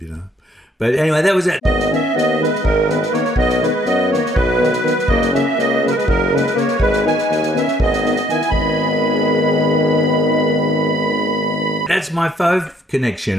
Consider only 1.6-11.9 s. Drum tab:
SD |-oo-o-oo--oooo|-oo-o-oo--oooo|-oo-o-oo--oooo|-ooooooo-ooooo|
BD |o-------o-----|o-------o-----|o-------o-----|o-------o-----|

SD |--------------|--------------|
BD |o-------------|--------------|